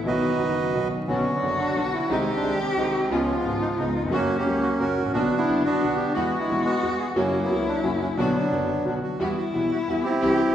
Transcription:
0.04 B1 B2 D#3 F#3 B3 D#4 F#4 B4 D#5
0.38 F#1 F#2 D#3 F#3 B3 D#4 F#4
0.73 B1 B2 D#3 F#3 B3 D#4 F#4
0.77 F#4
1.08 B1 B2 D3 F#3 B3 C#4 D4 F#4
1.33 D3 F#3 B3
1.42 F#1 F#2 D3 B3 C#4 D4 F#4
1.60 D4
1.76 B1 B2 D3 B3 C#4 D4 F#4
1.93 E4
2.09 C2 C3 D#3 G#3 C4 D#4 G4 G#4
2.36 G#3 D4
2.43 C2 C3 D#3 G#3 C4 D#4 G#4
2.61 C4
2.77 C2 C3 D#3 G#3 C4 D#4 G#4
3.10 C#2 C#3 F3 G#3 B3 C#4 F4
3.37 F3 G#3 B3
3.45 G#1 G#2 C#3 G#3 B3 C#4 F4
3.60 D#4
3.78 C#2 C#3 G#3 B3 C#4 D#4 F4
3.95 F4
4.00 D#2 E2
4.07 F2 F#2 C#3 F#3 A#3 F#4
4.12 A#3 C#4 F#4
4.37 A#3 C#4 G4
4.45 C#2 C#3 F#3 A#3 C#4 F#4
4.62 F#4
4.79 F#2 C#3 F#3 A#3 C#4 F#4 A#4
5.01 G#1
5.06 A1
5.10 A#1 B3 D4 F#4
5.14 B1 B2 D3 F#3 B3 F#4
5.38 B3 E4
5.48 F#1 F#2 D3 F#3 B3 D4 F#4
5.65 B3 D4 F#4
5.81 B1 B2 D3 F#3 B3 D4 F#4
5.96 G4
6.13 E2 E3 G#3 B3 E4 F#4
6.39 G#3 B3 E4
6.49 B1 B2 E3 G#3 B3 E4 F#4
6.65 B3 F#4
6.82 E2 E3 G#3 B3 E4 F#4
6.99 G#4
7.16 F#2 C#3 F#3 A#3 C#4 E4 F#4
7.43 F#3 B3
7.50 C#2 C#3 F#3 A#3 C#4 F#4
7.68 D4
7.82 F#2 C#3 F#3 A#3 C#4 D4 F#4
8.02 C#4
8.17 B1 B2 D3 F#3 B3 D4 F#4
8.51 F#1 F#2 D3 F#3 B3 D4 F#4
8.85 B1 B2 D3 F#3 B3 D4 F#4
9.03 F#4
9.19 E2 E3 G3 B3 E4 F#4 G4
9.38 F#4
9.53 B1 B2 E3 G3 B3 E4 F#4
9.71 F#4
9.88 E2 E3 G3 B3 E4 F#4
10.03 C4 E4 G4
10.21 C2 C3 E3 G3 C4 E4 G4

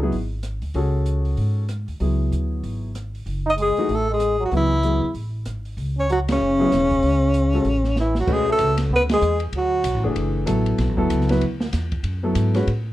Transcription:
0.02 F#3 B3 E4 G#4
0.12 G#1, open hi-hat
0.43 cross-stick, closed hi-hat
0.62 D2, open hi-hat
0.74 C#2 C#4 F#4 G#4 A4, open hi-hat
1.06 closed hi-hat
1.25 open hi-hat
1.37 G#2, open hi-hat
1.69 cross-stick, closed hi-hat
1.88 D#2, open hi-hat
2.00 C#2 F#3 B3 E4 G#4, open hi-hat
2.32 D2, closed hi-hat
2.63 G#1, open hi-hat
2.95 cross-stick, closed hi-hat
3.15 open hi-hat
3.26 F#1, open hi-hat
3.46 D#4 D#5
3.57 G#3, closed hi-hat
3.62 G#4
3.77 E3 A3 D#4 F#4, muted upright bass stroke, open hi-hat
3.88 A1 A3, open hi-hat
3.95 A4
4.11 G#3 G#4
4.20 cross-stick, closed hi-hat
4.40 F#3
4.45 F#4
4.51 C#2 E3 F#3 B3 E4 G#4, open hi-hat
4.56 E4
4.83 F#3 B3 E4 G#4, closed hi-hat
5.02 E2
5.14 A1, open hi-hat
5.45 G#1, cross-stick, closed hi-hat
5.65 open hi-hat
5.77 C#2, open hi-hat
5.98 C#4 C#5
6.10 F#3 F#4, closed hi-hat
6.28 C#3 C#4, snare, ride
6.40 F#1
6.59 F#3 B3 E4 G#4
6.72 E1, cross-stick, snare, closed hi-hat
6.90 kick, open hi-hat
7.02 C#2, open hi-hat
7.34 closed hi-hat
7.53 G#3 C#4 F#4 A4, open hi-hat
7.65 A1, open hi-hat
7.84 snare
7.96 E3, snare
8.00 E4
8.15 F#3, snare
8.20 F#4
8.27 B1 G#3 A3 C#4 F#4 B4, kick, crash
8.33 G#4
8.49 A3 A4
8.59 C#2, hi-hat pedal, ride
8.78 snare, ride
8.90 D2 B3
8.96 B4
9.09 G#3 G#4, snare, ride
9.21 E2, hi-hat pedal
9.40 ride
9.53 D2 F#3, ride
9.58 F#4
9.84 B1, hi-hat pedal, ride
9.94 A1
10.04 F#1 E3 A3 D4 G#4
10.16 F#1, ride
10.46 A1 F#3 B3 E4 A4, hi-hat pedal, ride
10.66 ride
10.78 B1, snare, ride
10.89 A1
10.97 F#1 F#3 B3 E4 A4, kick
11.10 C#2, hi-hat pedal, ride
11.21 snare
11.29 F#3 B3 E4 B4, snare, ride
11.41 D2, ride
11.61 snare
11.73 E2, snare, hi-hat pedal, ride
11.92 kick, ride
12.03 F#2, ride
12.23 F#3 B3 E4 A4
12.35 G#2, hi-hat pedal, ride
12.54 G#3 C#4 F#4 B4, snare, ride
12.67 A2, ride

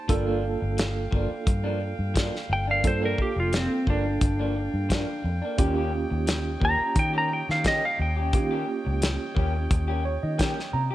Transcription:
0.08 G1 F3 A#3 D4 F4 A4 F5 G5, kick, closed hi-hat
0.26 F3 A#3 D4
0.42 muted clean electric guitar stroke
0.61 G1, muted clean electric guitar stroke
0.77 muted clean electric guitar stroke, snare, closed hi-hat
1.11 G1 F3 A#3 D4, kick
1.30 muted clean electric guitar stroke, muted fingered electric bass stroke
1.46 G2, muted clean electric guitar stroke, kick, closed hi-hat
1.64 F3 A#3 D4
1.80 muted clean electric guitar stroke
1.99 G2
2.14 F3 A#3 D4, kick, snare, closed hi-hat
2.33 muted clean electric guitar stroke, snare
2.49 G1 G5, muted clean electric guitar stroke
2.67 A#3 D4 F5
2.84 G2 A#3 D4 F4 A4 C5, kick, closed hi-hat
3.02 F3 A#3 D4 A#4
3.18 G4, muted clean electric guitar stroke, kick
3.36 F1 F4, muted clean electric guitar stroke
3.53 C4, muted clean electric guitar stroke, snare, closed hi-hat
3.87 G1 F3 A#3 D4, kick
4.05 muted clean electric guitar stroke
4.21 G1, muted clean electric guitar stroke, kick, closed hi-hat
4.39 F3 A#3 D4
4.55 muted clean electric guitar stroke
4.74 G2
4.89 F3 A#3 D4, kick, snare, closed hi-hat
5.08 muted clean electric guitar stroke
5.24 F2, muted clean electric guitar stroke
5.42 A#3 D4
5.58 D#2 A#3 C#4 F4 G4 C#5 D#5, kick, closed hi-hat
5.76 A#3 C#4 G4
5.92 muted clean electric guitar stroke
6.11 D#2, muted clean electric guitar stroke
6.27 muted clean electric guitar stroke, snare, closed hi-hat
6.60 D#2 A#3 C#4 G4, kick
6.65 A#5
6.79 muted clean electric guitar stroke, muted fingered electric bass stroke
6.95 D#3 G5, muted clean electric guitar stroke, kick, closed hi-hat
7.14 A#3 C#4 G4
7.18 A#5
7.29 G5, muted clean electric guitar stroke
7.49 D#3 F5, snare
7.63 A#3 C#4 G4, kick, snare, closed hi-hat
7.68 D#5
7.83 F5, muted clean electric guitar stroke
7.98 D#2 G5, muted clean electric guitar stroke
8.16 C#4 G4
8.33 D#3 A#3 C#4 F4 G4, kick, closed hi-hat
8.51 A#3 C#4 G4
8.67 muted clean electric guitar stroke
8.85 C#2, muted clean electric guitar stroke
9.02 muted clean electric guitar stroke, snare, closed hi-hat
9.35 D#2 A#3 C#4 G4, kick
9.54 muted clean electric guitar stroke
9.70 D#2, muted clean electric guitar stroke, kick, closed hi-hat
9.88 A#3 C#4 G4
10.04 C#5, muted clean electric guitar stroke
10.23 D#3 D#5
10.38 A#3 C#4 G4 G5, kick, snare, closed hi-hat
10.57 muted clean electric guitar stroke, snare
10.73 C3 A#5, muted clean electric guitar stroke
10.91 G4

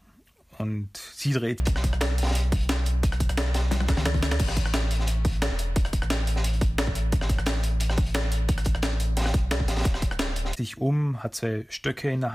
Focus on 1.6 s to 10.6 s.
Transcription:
Already playing: B1
1.65 kick, closed hi-hat
1.76 cross-stick, snare
1.84 kick, closed hi-hat
1.93 B1, cross-stick
2.01 snare, closed hi-hat
2.18 closed hi-hat
2.22 snare, closed hi-hat
2.27 snare, closed hi-hat
2.31 snare, closed hi-hat
2.35 closed hi-hat
2.52 kick, closed hi-hat, open hi-hat
2.60 closed hi-hat
2.69 snare, closed hi-hat
2.86 closed hi-hat
3.03 kick, closed hi-hat
3.12 cross-stick, closed hi-hat
3.20 kick, closed hi-hat
3.29 B1, cross-stick, closed hi-hat
3.37 snare, closed hi-hat
3.54 snare, closed hi-hat
3.71 snare, closed hi-hat, high tom
3.80 cross-stick, high tom
3.88 C#2, kick, snare, closed hi-hat
3.97 snare, closed hi-hat, mid tom
4.06 snare, closed hi-hat, mid tom
4.14 kick, closed hi-hat, mid tom
4.23 snare, closed hi-hat
4.31 D2, snare, closed hi-hat
4.39 A1, kick, closed hi-hat, crash
4.48 cross-stick, snare
4.57 kick, closed hi-hat
4.66 cross-stick
4.74 snare, closed hi-hat
4.91 closed hi-hat
4.99 snare
5.07 closed hi-hat
5.25 kick, closed hi-hat, open hi-hat
5.33 closed hi-hat
5.42 snare, closed hi-hat
5.51 E1
5.59 closed hi-hat
5.76 kick, closed hi-hat
5.85 cross-stick, closed hi-hat
5.93 kick, closed hi-hat
6.02 A1, cross-stick
6.10 snare, closed hi-hat
6.27 closed hi-hat
6.36 snare
6.44 closed hi-hat
6.53 closed hi-hat
6.61 kick, closed hi-hat
6.78 snare, closed hi-hat
6.87 kick
6.95 closed hi-hat
7.12 kick, closed hi-hat
7.21 cross-stick, snare
7.29 kick, closed hi-hat
7.38 A1, cross-stick
7.46 snare, closed hi-hat
7.63 closed hi-hat
7.80 closed hi-hat
7.89 cross-stick, snare
7.98 kick, closed hi-hat, open hi-hat
8.07 closed hi-hat
8.14 snare, closed hi-hat
8.32 closed hi-hat
8.49 kick, closed hi-hat
8.58 cross-stick, closed hi-hat
8.65 kick, closed hi-hat
8.75 A1, cross-stick
8.82 snare, closed hi-hat
9.00 closed hi-hat
9.17 snare, closed hi-hat
9.21 snare, closed hi-hat
9.25 cross-stick, snare, closed hi-hat
9.34 B1, kick, closed hi-hat
9.51 snare, closed hi-hat
9.60 kick
9.68 A1, snare, closed hi-hat
9.77 snare, closed hi-hat
9.81 snare, closed hi-hat
9.85 D1, kick, closed hi-hat
9.94 cross-stick, snare
10.02 kick, closed hi-hat
10.11 cross-stick
10.19 snare, closed hi-hat
10.36 closed hi-hat
10.45 snare

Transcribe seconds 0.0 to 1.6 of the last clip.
Und sie dreht